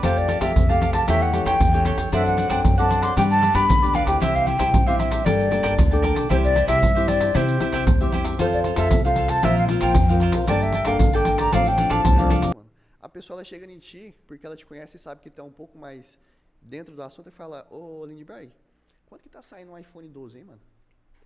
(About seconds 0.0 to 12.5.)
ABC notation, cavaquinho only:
X:1
M:4/4
L:1/16
Q:1/4=115
K:F
V:1 name="Cavaquinho"
[GAfa]2 [GAfa] [GAfa] z [Gfa] [GAfa] [Gfa] [GA^cg]2 [GAcg] [GAcg] z [Acg] [GAcg] [Acg] | [Dcd^f]2 [Dcdf] [Dcdf] z [cdf] [Dcdf] [cdf] [DG=Bd]2 [DGBd] [DGBd] z [GBd] [DGBd] [GBd] | [EGce]2 [EGce] [EGce] z [Gce] [EGce] [Gce] [Bdga]2 [Bdga] [Bdga] z [dga] [Bdga] [dga] | [EGce]2 [EGce] [EGce] z [Gce] [EGce] [Gce] [EGce]2 [EGce] [EGce] z [Gce] [EGce] [Gce] |
[FAcf]2 [FAcf] [FAcf] z [Acf] [FAcf] [Acf] [FBcf]2 [FBcf] [FBcf] z [Bcf] [FBcf] [Bcf] | [Bdga]2 [Bdga] [Bdga] z [dga] [Bdga] [dga] [DAdf]2 [DAdf] [DAdf] z [Adf] [DAdf] [Adf] |]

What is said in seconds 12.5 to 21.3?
mano. A pessoa ela chega em ti porque ela te conhece e sabe que tá um pouco mais dentro do assunto e fala: "Ô, Lindbergh, quanto que tá saindo um iPhone 12, hein, mano?"